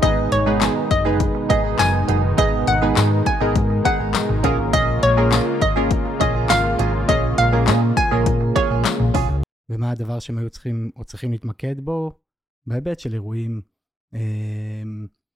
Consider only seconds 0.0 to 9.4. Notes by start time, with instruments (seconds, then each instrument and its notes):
Already playing: analog synth pad G#3 D#4
0.02 fingered electric bass G#1, analog synth pad B2 D#3, analog polysynth G#3 B3 D#4 G#4 B4, clean electric guitar B3 D#4 G#4, synth pluck D#5, kick, closed hi-hat
0.32 fingered electric bass G#1, synth pluck C#5, muted clean electric guitar stroke, closed hi-hat
0.46 analog polysynth G#3 B3 D#4 G#4 B4, clean electric guitar B3 D#4 G#4
0.61 clean electric guitar B3 D#4 G#4, snare, clap, closed hi-hat, tambourine
0.76 muted clean electric guitar stroke
0.91 fingered electric bass F#1, synth pluck D#5, muted clean electric guitar stroke, kick, closed hi-hat
1.05 analog polysynth G#3 B3 D#4 G#4 B4, clean electric guitar B3 D#4 G#4
1.20 muted clean electric guitar stroke, kick, closed hi-hat
1.35 muted clean electric guitar stroke
1.49 fingered electric bass G#1, clean electric guitar B3 D#4 G#4, synth pluck D#5, kick, closed hi-hat
1.64 clean electric guitar B3 D#4 G#4
1.79 fingered electric bass F#1, synth pluck G#5, snare, clap, closed hi-hat, tambourine
1.94 muted clean electric guitar stroke
2.08 fingered electric bass F#1, clean electric guitar B3 D#4 G#4, closed hi-hat
2.23 muted clean electric guitar stroke
2.37 fingered electric bass G#1, analog polysynth G#3 B3 D#4 G#4 B4, clean electric guitar B3 D#4 G#4, synth pluck D#5, kick, closed hi-hat
2.67 fingered electric bass G#1, synth pluck F#5, muted clean electric guitar stroke, closed hi-hat
2.82 analog polysynth G#3 B3 D#4 G#4 B4, clean electric guitar B3 D#4 G#4
2.96 fingered electric bass G#2, clean electric guitar B3 D#4 G#4, snare, clap, closed hi-hat, tambourine
3.11 muted clean electric guitar stroke
3.26 synth pluck G#5, muted clean electric guitar stroke, kick, closed hi-hat
3.41 fingered electric bass G#1, analog polysynth G#3 B3 D#4 G#4 A#4, clean electric guitar B3 D#4 G#4
3.56 fingered electric bass G#2, muted clean electric guitar stroke, kick, closed hi-hat
3.70 muted clean electric guitar stroke
3.85 clean electric guitar B3 D#4 G#4, synth pluck F#5, kick, closed hi-hat
3.99 fingered electric bass G#1, clean electric guitar B3 D#4 G#4
4.14 muted clean electric guitar stroke, snare, clap, closed hi-hat, tambourine
4.29 fingered electric bass G#1, muted clean electric guitar stroke
4.43 fingered electric bass A#1, analog synth pad C#3 A#3 F4, analog polysynth A#3 C#4 F4 G#4 A#4, clean electric guitar C#4 F4 G#4, kick, closed hi-hat
4.58 fingered electric bass G#1, muted clean electric guitar stroke
4.73 fingered electric bass A#1, clean electric guitar C#4 F4 G#4, synth pluck D#5, kick, closed hi-hat
5.02 fingered electric bass A#1, synth pluck C#5, muted clean electric guitar stroke, closed hi-hat
5.17 analog polysynth A#3 C#4 F4 G#4 A#4, clean electric guitar C#4 F4 G#4
5.32 clean electric guitar C#4 F4 G#4, snare, clap, closed hi-hat, tambourine
5.47 muted clean electric guitar stroke
5.61 fingered electric bass G#1, synth pluck D#5, muted clean electric guitar stroke, kick, closed hi-hat
5.76 analog polysynth A#3 C#4 F4 G#4 A#4, clean electric guitar C#4 F4 G#4
5.91 muted clean electric guitar stroke, kick, closed hi-hat
6.06 muted clean electric guitar stroke
6.20 fingered electric bass A#1, clean electric guitar C#4 F4 G#4, synth pluck D#5, kick, closed hi-hat
6.35 clean electric guitar C#4 F4 G#4
6.50 fingered electric bass G#1, synth pluck F5, muted clean electric guitar stroke, snare, clap, closed hi-hat, tambourine
6.64 muted clean electric guitar stroke
6.79 fingered electric bass G#1, clean electric guitar C#4 F4 G#4, closed hi-hat
6.94 muted clean electric guitar stroke
7.08 fingered electric bass A#1, analog polysynth A#3 C#4 F4 G#4 C#5, clean electric guitar C#4 F4 G#4, synth pluck D#5, kick, closed hi-hat
7.38 fingered electric bass A#1, synth pluck F5, muted clean electric guitar stroke, closed hi-hat
7.52 analog polysynth A#3 C#4 F4 G#4 A#4, clean electric guitar C#4 F4 G#4
7.67 fingered electric bass A#2, clean electric guitar C#4 F4 G#4, snare, clap, closed hi-hat, tambourine
7.82 muted clean electric guitar stroke
7.97 synth pluck G#5, muted clean electric guitar stroke, kick, closed hi-hat
8.11 fingered electric bass A#1, analog polysynth A#3 C#4 F4 G#4 A#4, clean electric guitar C#4 F4 G#4
8.26 fingered electric bass A#2, muted clean electric guitar stroke, kick, closed hi-hat
8.41 muted clean electric guitar stroke
8.56 clean electric guitar C#4 F4 G#4, synth pluck C#5, kick, closed hi-hat
8.70 fingered electric bass A#1, clean electric guitar C#4 F4 G#4
8.85 muted clean electric guitar stroke, snare, clap, closed hi-hat, tambourine
9.00 fingered electric bass A#1, muted clean electric guitar stroke
9.14 clean electric guitar C#4 F4 G#4, kick, open hi-hat
9.29 fingered electric bass C#2, muted clean electric guitar stroke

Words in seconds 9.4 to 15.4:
ומה הדבר שהם היו צריכים, או צריכים להתמקד בו, בהיבט של אירועים אמ,